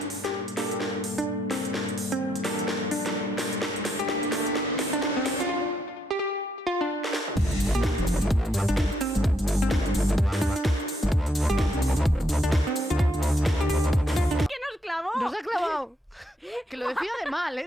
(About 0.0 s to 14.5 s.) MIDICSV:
0, 0, Header, 1, 8, 480
1, 0, Start_track
1, 0, Key_signature, -2, "minor"
1, 0, Tempo, 468750
1, 1785, Time_signature, 4, 2, 24, 8
1, 14809, End_track
2, 0, Start_track
2, 0, Title_t, "Analog synth pad"
2, 0, Program_c, 0, 89
2, 0, Note_on_c, 0, 55, 85
2, 0, Note_on_c, 0, 58, 74
2, 0, Note_on_c, 0, 69, 91
2, 3666, Note_off_c, 0, 58, 0
2, 3704, Note_on_c, 0, 62, 80
2, 5583, Note_off_c, 0, 55, 0
2, 5583, Note_off_c, 0, 69, 0
2, 5605, Note_off_c, 0, 62, 0
2, 7544, Note_on_c, 0, 81, 92
2, 7545, Note_on_c, 0, 67, 87
2, 7545, Note_on_c, 0, 70, 77
2, 11346, Note_off_c, 0, 70, 0
2, 11383, Note_on_c, 0, 74, 81
2, 13285, Note_off_c, 0, 74, 0
2, 13303, Note_on_c, 0, 72, 78
2, 14809, Note_off_c, 0, 67, 0
2, 14809, Note_off_c, 0, 72, 0
2, 14809, Note_off_c, 0, 81, 0
2, 14809, End_track
3, 0, Start_track
3, 0, Title_t, "Synth stab"
3, 0, Program_c, 1, 62
3, 584, Note_on_c, 1, 58, 73
3, 584, Note_on_c, 1, 69, 82
3, 585, Note_on_c, 1, 62, 69
3, 585, Note_on_c, 1, 67, 68
3, 2482, Note_off_c, 1, 58, 0
3, 2482, Note_off_c, 1, 69, 0
3, 2483, Note_off_c, 1, 62, 0
3, 2483, Note_off_c, 1, 67, 0
3, 2503, Note_on_c, 1, 58, 75
3, 2503, Note_on_c, 1, 69, 84
3, 2504, Note_on_c, 1, 62, 69
3, 2504, Note_on_c, 1, 67, 69
3, 3693, Note_off_c, 1, 58, 0
3, 3693, Note_off_c, 1, 62, 0
3, 3693, Note_off_c, 1, 67, 0
3, 3693, Note_off_c, 1, 69, 0
3, 4424, Note_on_c, 1, 57, 78
3, 4424, Note_on_c, 1, 62, 70
3, 4424, Note_on_c, 1, 67, 72
3, 4424, Note_on_c, 1, 69, 84
3, 5624, Note_off_c, 1, 57, 0
3, 5624, Note_off_c, 1, 62, 0
3, 5624, Note_off_c, 1, 67, 0
3, 5624, Note_off_c, 1, 69, 0
3, 14809, End_track
4, 0, Start_track
4, 0, Title_t, "Synth pluck"
4, 0, Program_c, 2, 84
4, 251, Note_on_c, 2, 67, 91
4, 418, Note_off_c, 2, 67, 0
4, 1211, Note_on_c, 2, 62, 87
4, 1378, Note_off_c, 2, 62, 0
4, 1543, Note_on_c, 2, 60, 89
4, 1738, Note_off_c, 2, 60, 0
4, 2172, Note_on_c, 2, 60, 93
4, 2339, Note_off_c, 2, 60, 0
4, 2983, Note_on_c, 2, 62, 84
4, 3078, Note_off_c, 2, 62, 0
4, 3131, Note_on_c, 2, 62, 75
4, 3191, Note_off_c, 2, 62, 0
4, 4091, Note_on_c, 2, 67, 93
4, 4259, Note_off_c, 2, 67, 0
4, 5051, Note_on_c, 2, 62, 91
4, 5218, Note_off_c, 2, 62, 0
4, 5291, Note_on_c, 2, 60, 92
4, 5459, Note_off_c, 2, 60, 0
4, 5532, Note_on_c, 2, 65, 89
4, 5591, Note_off_c, 2, 65, 0
4, 5624, Note_on_c, 2, 65, 79
4, 5719, Note_off_c, 2, 65, 0
4, 6251, Note_on_c, 2, 67, 90
4, 6311, Note_off_c, 2, 67, 0
4, 6342, Note_on_c, 2, 67, 77
4, 6438, Note_off_c, 2, 67, 0
4, 6824, Note_on_c, 2, 65, 93
4, 6943, Note_off_c, 2, 65, 0
4, 6970, Note_on_c, 2, 62, 91
4, 7451, Note_off_c, 2, 62, 0
4, 7933, Note_on_c, 2, 67, 92
4, 8100, Note_off_c, 2, 67, 0
4, 8893, Note_on_c, 2, 62, 90
4, 9060, Note_off_c, 2, 62, 0
4, 9225, Note_on_c, 2, 60, 94
4, 9419, Note_off_c, 2, 60, 0
4, 9854, Note_on_c, 2, 60, 94
4, 10020, Note_off_c, 2, 60, 0
4, 10665, Note_on_c, 2, 62, 86
4, 10760, Note_off_c, 2, 62, 0
4, 10812, Note_on_c, 2, 62, 78
4, 10872, Note_off_c, 2, 62, 0
4, 11773, Note_on_c, 2, 67, 98
4, 11939, Note_off_c, 2, 67, 0
4, 12734, Note_on_c, 2, 62, 92
4, 12900, Note_off_c, 2, 62, 0
4, 12974, Note_on_c, 2, 60, 92
4, 13140, Note_off_c, 2, 60, 0
4, 13214, Note_on_c, 2, 65, 87
4, 13272, Note_off_c, 2, 65, 0
4, 13306, Note_on_c, 2, 65, 78
4, 13400, Note_off_c, 2, 65, 0
4, 13932, Note_on_c, 2, 67, 89
4, 13991, Note_off_c, 2, 67, 0
4, 14024, Note_on_c, 2, 67, 77
4, 14119, Note_off_c, 2, 67, 0
4, 14504, Note_on_c, 2, 65, 94
4, 14623, Note_off_c, 2, 65, 0
4, 14654, Note_on_c, 2, 62, 91
4, 14809, Note_off_c, 2, 62, 0
4, 14809, End_track
5, 0, Start_track
5, 0, Title_t, "Wobble bass"
5, 0, Program_c, 3, 39
5, 7544, Note_on_c, 3, 31, 96
5, 7909, Note_off_c, 3, 31, 0
5, 7934, Note_on_c, 3, 34, 94
5, 8150, Note_off_c, 3, 34, 0
5, 8173, Note_on_c, 3, 29, 98
5, 8389, Note_off_c, 3, 29, 0
5, 8413, Note_on_c, 3, 31, 98
5, 8490, Note_off_c, 3, 31, 0
5, 8505, Note_on_c, 3, 33, 94
5, 8730, Note_off_c, 3, 33, 0
5, 8744, Note_on_c, 3, 43, 98
5, 8869, Note_off_c, 3, 43, 0
5, 8893, Note_on_c, 3, 31, 99
5, 9109, Note_off_c, 3, 31, 0
5, 9373, Note_on_c, 3, 31, 95
5, 9589, Note_off_c, 3, 31, 0
5, 9613, Note_on_c, 3, 31, 96
5, 9930, Note_off_c, 3, 31, 0
5, 9944, Note_on_c, 3, 31, 98
5, 10170, Note_off_c, 3, 31, 0
5, 10184, Note_on_c, 3, 31, 97
5, 10410, Note_off_c, 3, 31, 0
5, 10424, Note_on_c, 3, 43, 96
5, 10789, Note_off_c, 3, 43, 0
5, 11292, Note_on_c, 3, 31, 98
5, 11370, Note_off_c, 3, 31, 0
5, 11384, Note_on_c, 3, 38, 97
5, 11749, Note_off_c, 3, 38, 0
5, 11772, Note_on_c, 3, 31, 96
5, 11989, Note_off_c, 3, 31, 0
5, 12012, Note_on_c, 3, 36, 96
5, 12229, Note_off_c, 3, 36, 0
5, 12252, Note_on_c, 3, 38, 100
5, 12330, Note_off_c, 3, 38, 0
5, 12344, Note_on_c, 3, 27, 97
5, 12570, Note_off_c, 3, 27, 0
5, 12584, Note_on_c, 3, 38, 95
5, 12709, Note_off_c, 3, 38, 0
5, 12733, Note_on_c, 3, 38, 98
5, 12949, Note_off_c, 3, 38, 0
5, 13213, Note_on_c, 3, 38, 96
5, 13429, Note_off_c, 3, 38, 0
5, 13453, Note_on_c, 3, 38, 95
5, 13770, Note_off_c, 3, 38, 0
5, 13784, Note_on_c, 3, 38, 98
5, 14010, Note_off_c, 3, 38, 0
5, 14025, Note_on_c, 3, 38, 95
5, 14250, Note_off_c, 3, 38, 0
5, 14264, Note_on_c, 3, 38, 98
5, 14629, Note_off_c, 3, 38, 0
5, 14652, Note_on_c, 3, 38, 97
5, 14809, Note_off_c, 3, 38, 0
5, 14809, End_track
6, 0, Start_track
6, 0, Title_t, "Impact"
6, 0, Program_c, 4, 103
6, 7545, Note_on_c, 4, 60, 73
6, 9465, Note_off_c, 4, 60, 0
6, 14809, End_track
7, 0, Start_track
7, 0, Title_t, "Riser"
7, 0, Program_c, 5, 103
7, 0, Note_on_c, 5, 60, 76
7, 5624, Note_off_c, 5, 60, 0
7, 14809, End_track
8, 0, Start_track
8, 0, Title_t, "Drums"
8, 12, Note_on_c, 9, 42, 52
8, 103, Note_on_c, 9, 46, 102
8, 114, Note_off_c, 9, 42, 0
8, 206, Note_off_c, 9, 46, 0
8, 252, Note_on_c, 9, 38, 43
8, 252, Note_on_c, 9, 42, 63
8, 354, Note_off_c, 9, 38, 0
8, 354, Note_off_c, 9, 42, 0
8, 492, Note_on_c, 9, 42, 53
8, 584, Note_on_c, 9, 38, 49
8, 584, Note_on_c, 9, 46, 85
8, 594, Note_off_c, 9, 42, 0
8, 687, Note_off_c, 9, 38, 0
8, 687, Note_off_c, 9, 46, 0
8, 732, Note_on_c, 9, 42, 63
8, 824, Note_on_c, 9, 38, 49
8, 834, Note_off_c, 9, 42, 0
8, 926, Note_off_c, 9, 38, 0
8, 1063, Note_on_c, 9, 46, 96
8, 1166, Note_off_c, 9, 46, 0
8, 1212, Note_on_c, 9, 42, 67
8, 1314, Note_off_c, 9, 42, 0
8, 1543, Note_on_c, 9, 38, 57
8, 1543, Note_on_c, 9, 46, 92
8, 1645, Note_off_c, 9, 38, 0
8, 1645, Note_off_c, 9, 46, 0
8, 1691, Note_on_c, 9, 42, 65
8, 1784, Note_on_c, 9, 38, 56
8, 1793, Note_off_c, 9, 42, 0
8, 1886, Note_off_c, 9, 38, 0
8, 1932, Note_on_c, 9, 42, 51
8, 2024, Note_on_c, 9, 46, 106
8, 2034, Note_off_c, 9, 42, 0
8, 2126, Note_off_c, 9, 46, 0
8, 2171, Note_on_c, 9, 42, 65
8, 2274, Note_off_c, 9, 42, 0
8, 2412, Note_on_c, 9, 42, 52
8, 2504, Note_on_c, 9, 38, 61
8, 2504, Note_on_c, 9, 46, 92
8, 2514, Note_off_c, 9, 42, 0
8, 2606, Note_off_c, 9, 38, 0
8, 2606, Note_off_c, 9, 46, 0
8, 2651, Note_on_c, 9, 42, 65
8, 2743, Note_on_c, 9, 38, 66
8, 2754, Note_off_c, 9, 42, 0
8, 2845, Note_off_c, 9, 38, 0
8, 2983, Note_on_c, 9, 46, 105
8, 3085, Note_off_c, 9, 46, 0
8, 3131, Note_on_c, 9, 38, 60
8, 3131, Note_on_c, 9, 42, 67
8, 3234, Note_off_c, 9, 38, 0
8, 3234, Note_off_c, 9, 42, 0
8, 3463, Note_on_c, 9, 38, 69
8, 3463, Note_on_c, 9, 46, 95
8, 3566, Note_off_c, 9, 38, 0
8, 3566, Note_off_c, 9, 46, 0
8, 3611, Note_on_c, 9, 42, 67
8, 3703, Note_on_c, 9, 38, 73
8, 3714, Note_off_c, 9, 42, 0
8, 3805, Note_off_c, 9, 38, 0
8, 3851, Note_on_c, 9, 42, 50
8, 3943, Note_on_c, 9, 38, 77
8, 3943, Note_on_c, 9, 46, 111
8, 3953, Note_off_c, 9, 42, 0
8, 4046, Note_off_c, 9, 38, 0
8, 4046, Note_off_c, 9, 46, 0
8, 4091, Note_on_c, 9, 42, 63
8, 4184, Note_on_c, 9, 38, 78
8, 4194, Note_off_c, 9, 42, 0
8, 4286, Note_off_c, 9, 38, 0
8, 4332, Note_on_c, 9, 42, 51
8, 4424, Note_on_c, 9, 38, 78
8, 4424, Note_on_c, 9, 46, 96
8, 4434, Note_off_c, 9, 42, 0
8, 4526, Note_off_c, 9, 38, 0
8, 4526, Note_off_c, 9, 46, 0
8, 4572, Note_on_c, 9, 42, 62
8, 4664, Note_on_c, 9, 38, 81
8, 4674, Note_off_c, 9, 42, 0
8, 4766, Note_off_c, 9, 38, 0
8, 4904, Note_on_c, 9, 38, 86
8, 4904, Note_on_c, 9, 46, 112
8, 5006, Note_off_c, 9, 38, 0
8, 5006, Note_off_c, 9, 46, 0
8, 5052, Note_on_c, 9, 42, 67
8, 5144, Note_on_c, 9, 38, 85
8, 5155, Note_off_c, 9, 42, 0
8, 5246, Note_off_c, 9, 38, 0
8, 5383, Note_on_c, 9, 38, 92
8, 5383, Note_on_c, 9, 46, 101
8, 5486, Note_off_c, 9, 38, 0
8, 5486, Note_off_c, 9, 46, 0
8, 5532, Note_on_c, 9, 42, 66
8, 5635, Note_off_c, 9, 42, 0
8, 7213, Note_on_c, 9, 38, 52
8, 7304, Note_off_c, 9, 38, 0
8, 7304, Note_on_c, 9, 38, 82
8, 7407, Note_off_c, 9, 38, 0
8, 7453, Note_on_c, 9, 45, 82
8, 7545, Note_on_c, 9, 36, 118
8, 7545, Note_on_c, 9, 49, 108
8, 7547, Note_on_c, 9, 69, 45
8, 7555, Note_off_c, 9, 45, 0
8, 7647, Note_off_c, 9, 36, 0
8, 7647, Note_off_c, 9, 49, 0
8, 7649, Note_off_c, 9, 69, 0
8, 7692, Note_on_c, 9, 42, 55
8, 7695, Note_on_c, 9, 69, 22
8, 7784, Note_on_c, 9, 46, 108
8, 7787, Note_off_c, 9, 69, 0
8, 7787, Note_on_c, 9, 69, 79
8, 7795, Note_off_c, 9, 42, 0
8, 7887, Note_off_c, 9, 46, 0
8, 7889, Note_off_c, 9, 69, 0
8, 7933, Note_on_c, 9, 42, 70
8, 7935, Note_on_c, 9, 69, 33
8, 8023, Note_on_c, 9, 38, 127
8, 8025, Note_on_c, 9, 36, 119
8, 8027, Note_off_c, 9, 69, 0
8, 8027, Note_on_c, 9, 69, 44
8, 8035, Note_off_c, 9, 42, 0
8, 8125, Note_off_c, 9, 38, 0
8, 8127, Note_off_c, 9, 36, 0
8, 8129, Note_off_c, 9, 69, 0
8, 8173, Note_on_c, 9, 42, 56
8, 8175, Note_on_c, 9, 69, 22
8, 8264, Note_on_c, 9, 46, 106
8, 8266, Note_off_c, 9, 69, 0
8, 8266, Note_on_c, 9, 69, 77
8, 8275, Note_off_c, 9, 42, 0
8, 8366, Note_off_c, 9, 46, 0
8, 8369, Note_off_c, 9, 69, 0
8, 8412, Note_on_c, 9, 42, 69
8, 8414, Note_on_c, 9, 69, 33
8, 8504, Note_on_c, 9, 36, 115
8, 8507, Note_off_c, 9, 69, 0
8, 8507, Note_on_c, 9, 69, 45
8, 8515, Note_off_c, 9, 42, 0
8, 8607, Note_off_c, 9, 36, 0
8, 8609, Note_off_c, 9, 69, 0
8, 8654, Note_on_c, 9, 69, 22
8, 8744, Note_on_c, 9, 46, 104
8, 8746, Note_off_c, 9, 69, 0
8, 8746, Note_on_c, 9, 69, 76
8, 8846, Note_off_c, 9, 46, 0
8, 8848, Note_off_c, 9, 69, 0
8, 8892, Note_on_c, 9, 42, 70
8, 8894, Note_on_c, 9, 69, 35
8, 8982, Note_on_c, 9, 38, 124
8, 8984, Note_on_c, 9, 36, 123
8, 8986, Note_off_c, 9, 69, 0
8, 8986, Note_on_c, 9, 69, 44
8, 8995, Note_off_c, 9, 42, 0
8, 9085, Note_off_c, 9, 38, 0
8, 9087, Note_off_c, 9, 36, 0
8, 9088, Note_off_c, 9, 69, 0
8, 9134, Note_on_c, 9, 69, 22
8, 9224, Note_on_c, 9, 46, 104
8, 9226, Note_off_c, 9, 69, 0
8, 9226, Note_on_c, 9, 69, 79
8, 9326, Note_off_c, 9, 46, 0
8, 9329, Note_off_c, 9, 69, 0
8, 9372, Note_on_c, 9, 42, 68
8, 9374, Note_on_c, 9, 69, 35
8, 9464, Note_on_c, 9, 36, 122
8, 9466, Note_off_c, 9, 69, 0
8, 9466, Note_on_c, 9, 69, 44
8, 9474, Note_off_c, 9, 42, 0
8, 9567, Note_off_c, 9, 36, 0
8, 9568, Note_off_c, 9, 69, 0
8, 9612, Note_on_c, 9, 42, 54
8, 9615, Note_on_c, 9, 69, 21
8, 9704, Note_on_c, 9, 46, 113
8, 9706, Note_off_c, 9, 69, 0
8, 9706, Note_on_c, 9, 69, 78
8, 9715, Note_off_c, 9, 42, 0
8, 9807, Note_off_c, 9, 46, 0
8, 9809, Note_off_c, 9, 69, 0
8, 9852, Note_on_c, 9, 42, 68
8, 9854, Note_on_c, 9, 69, 32
8, 9942, Note_on_c, 9, 38, 123
8, 9944, Note_on_c, 9, 36, 123
8, 9946, Note_off_c, 9, 69, 0
8, 9946, Note_on_c, 9, 69, 43
8, 9955, Note_off_c, 9, 42, 0
8, 10045, Note_off_c, 9, 38, 0
8, 10046, Note_off_c, 9, 36, 0
8, 10049, Note_off_c, 9, 69, 0
8, 10093, Note_on_c, 9, 42, 54
8, 10095, Note_on_c, 9, 69, 22
8, 10184, Note_on_c, 9, 46, 110
8, 10186, Note_off_c, 9, 69, 0
8, 10186, Note_on_c, 9, 69, 75
8, 10195, Note_off_c, 9, 42, 0
8, 10286, Note_off_c, 9, 46, 0
8, 10289, Note_off_c, 9, 69, 0
8, 10332, Note_on_c, 9, 42, 67
8, 10334, Note_on_c, 9, 69, 33
8, 10424, Note_on_c, 9, 36, 124
8, 10426, Note_off_c, 9, 69, 0
8, 10426, Note_on_c, 9, 69, 43
8, 10434, Note_off_c, 9, 42, 0
8, 10526, Note_off_c, 9, 36, 0
8, 10529, Note_off_c, 9, 69, 0
8, 10570, Note_on_c, 9, 38, 39
8, 10572, Note_on_c, 9, 46, 64
8, 10574, Note_on_c, 9, 69, 22
8, 10664, Note_off_c, 9, 46, 0
8, 10664, Note_on_c, 9, 36, 64
8, 10664, Note_on_c, 9, 46, 110
8, 10666, Note_off_c, 9, 69, 0
8, 10666, Note_on_c, 9, 69, 74
8, 10673, Note_off_c, 9, 38, 0
8, 10766, Note_off_c, 9, 36, 0
8, 10767, Note_off_c, 9, 46, 0
8, 10769, Note_off_c, 9, 69, 0
8, 10813, Note_on_c, 9, 42, 70
8, 10815, Note_on_c, 9, 69, 33
8, 10903, Note_on_c, 9, 38, 124
8, 10904, Note_on_c, 9, 36, 125
8, 10907, Note_off_c, 9, 69, 0
8, 10907, Note_on_c, 9, 69, 42
8, 10915, Note_off_c, 9, 42, 0
8, 11006, Note_off_c, 9, 36, 0
8, 11006, Note_off_c, 9, 38, 0
8, 11010, Note_off_c, 9, 69, 0
8, 11055, Note_on_c, 9, 69, 21
8, 11144, Note_on_c, 9, 46, 112
8, 11147, Note_off_c, 9, 69, 0
8, 11147, Note_on_c, 9, 69, 77
8, 11247, Note_off_c, 9, 46, 0
8, 11249, Note_off_c, 9, 69, 0
8, 11292, Note_on_c, 9, 42, 68
8, 11295, Note_on_c, 9, 69, 33
8, 11384, Note_on_c, 9, 36, 127
8, 11387, Note_off_c, 9, 69, 0
8, 11387, Note_on_c, 9, 69, 44
8, 11395, Note_off_c, 9, 42, 0
8, 11487, Note_off_c, 9, 36, 0
8, 11489, Note_off_c, 9, 69, 0
8, 11533, Note_on_c, 9, 42, 52
8, 11535, Note_on_c, 9, 69, 21
8, 11625, Note_on_c, 9, 46, 115
8, 11627, Note_off_c, 9, 69, 0
8, 11627, Note_on_c, 9, 69, 76
8, 11635, Note_off_c, 9, 42, 0
8, 11727, Note_off_c, 9, 46, 0
8, 11729, Note_off_c, 9, 69, 0
8, 11773, Note_on_c, 9, 42, 64
8, 11776, Note_on_c, 9, 69, 32
8, 11863, Note_on_c, 9, 38, 122
8, 11864, Note_on_c, 9, 36, 123
8, 11867, Note_off_c, 9, 69, 0
8, 11867, Note_on_c, 9, 69, 42
8, 11876, Note_off_c, 9, 42, 0
8, 11966, Note_off_c, 9, 36, 0
8, 11966, Note_off_c, 9, 38, 0
8, 11970, Note_off_c, 9, 69, 0
8, 12013, Note_on_c, 9, 42, 53
8, 12015, Note_on_c, 9, 69, 22
8, 12104, Note_on_c, 9, 46, 111
8, 12107, Note_off_c, 9, 69, 0
8, 12107, Note_on_c, 9, 69, 75
8, 12115, Note_off_c, 9, 42, 0
8, 12207, Note_off_c, 9, 46, 0
8, 12209, Note_off_c, 9, 69, 0
8, 12253, Note_on_c, 9, 42, 63
8, 12255, Note_on_c, 9, 69, 32
8, 12344, Note_on_c, 9, 36, 127
8, 12347, Note_off_c, 9, 69, 0
8, 12347, Note_on_c, 9, 69, 45
8, 12355, Note_off_c, 9, 42, 0
8, 12447, Note_off_c, 9, 36, 0
8, 12449, Note_off_c, 9, 69, 0
8, 12495, Note_on_c, 9, 69, 21
8, 12585, Note_on_c, 9, 46, 108
8, 12587, Note_off_c, 9, 69, 0
8, 12587, Note_on_c, 9, 69, 74
8, 12687, Note_off_c, 9, 46, 0
8, 12690, Note_off_c, 9, 69, 0
8, 12733, Note_on_c, 9, 42, 67
8, 12735, Note_on_c, 9, 69, 33
8, 12823, Note_on_c, 9, 38, 124
8, 12824, Note_on_c, 9, 36, 127
8, 12827, Note_off_c, 9, 69, 0
8, 12827, Note_on_c, 9, 69, 42
8, 12835, Note_off_c, 9, 42, 0
8, 12926, Note_off_c, 9, 38, 0
8, 12927, Note_off_c, 9, 36, 0
8, 12930, Note_off_c, 9, 69, 0
8, 12975, Note_on_c, 9, 69, 21
8, 13064, Note_on_c, 9, 46, 114
8, 13067, Note_off_c, 9, 69, 0
8, 13067, Note_on_c, 9, 69, 76
8, 13167, Note_off_c, 9, 46, 0
8, 13169, Note_off_c, 9, 69, 0
8, 13212, Note_on_c, 9, 42, 65
8, 13215, Note_on_c, 9, 69, 33
8, 13304, Note_on_c, 9, 36, 124
8, 13306, Note_off_c, 9, 69, 0
8, 13306, Note_on_c, 9, 69, 44
8, 13315, Note_off_c, 9, 42, 0
8, 13407, Note_off_c, 9, 36, 0
8, 13409, Note_off_c, 9, 69, 0
8, 13452, Note_on_c, 9, 42, 51
8, 13455, Note_on_c, 9, 69, 21
8, 13544, Note_on_c, 9, 46, 116
8, 13546, Note_off_c, 9, 69, 0
8, 13546, Note_on_c, 9, 69, 77
8, 13555, Note_off_c, 9, 42, 0
8, 13646, Note_off_c, 9, 46, 0
8, 13648, Note_off_c, 9, 69, 0
8, 13692, Note_on_c, 9, 42, 65
8, 13694, Note_on_c, 9, 69, 32
8, 13782, Note_on_c, 9, 38, 122
8, 13784, Note_on_c, 9, 36, 123
8, 13786, Note_off_c, 9, 69, 0
8, 13786, Note_on_c, 9, 69, 44
8, 13795, Note_off_c, 9, 42, 0
8, 13885, Note_off_c, 9, 38, 0
8, 13887, Note_off_c, 9, 36, 0
8, 13889, Note_off_c, 9, 69, 0
8, 13932, Note_on_c, 9, 42, 50
8, 13934, Note_on_c, 9, 69, 22
8, 14024, Note_on_c, 9, 46, 110
8, 14026, Note_off_c, 9, 69, 0
8, 14026, Note_on_c, 9, 69, 74
8, 14035, Note_off_c, 9, 42, 0
8, 14126, Note_off_c, 9, 46, 0
8, 14129, Note_off_c, 9, 69, 0
8, 14172, Note_on_c, 9, 42, 60
8, 14174, Note_on_c, 9, 69, 32
8, 14264, Note_on_c, 9, 36, 124
8, 14267, Note_off_c, 9, 69, 0
8, 14267, Note_on_c, 9, 69, 44
8, 14274, Note_off_c, 9, 42, 0
8, 14367, Note_off_c, 9, 36, 0
8, 14369, Note_off_c, 9, 69, 0
8, 14410, Note_on_c, 9, 38, 36
8, 14412, Note_on_c, 9, 46, 63
8, 14414, Note_on_c, 9, 69, 22
8, 14504, Note_off_c, 9, 46, 0
8, 14504, Note_on_c, 9, 36, 64
8, 14504, Note_on_c, 9, 46, 108
8, 14506, Note_off_c, 9, 69, 0
8, 14506, Note_on_c, 9, 69, 76
8, 14513, Note_off_c, 9, 38, 0
8, 14606, Note_off_c, 9, 46, 0
8, 14607, Note_off_c, 9, 36, 0
8, 14609, Note_off_c, 9, 69, 0
8, 14652, Note_on_c, 9, 42, 66
8, 14654, Note_on_c, 9, 69, 34
8, 14743, Note_on_c, 9, 38, 117
8, 14744, Note_on_c, 9, 36, 127
8, 14746, Note_off_c, 9, 69, 0
8, 14746, Note_on_c, 9, 69, 44
8, 14755, Note_off_c, 9, 42, 0
8, 14809, Note_off_c, 9, 36, 0
8, 14809, Note_off_c, 9, 38, 0
8, 14809, Note_off_c, 9, 69, 0
8, 14809, End_track
0, 0, End_of_file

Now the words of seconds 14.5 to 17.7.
¿Qué nos clavó? Nos ha clavado. Que lo decía de mal, ¿eh?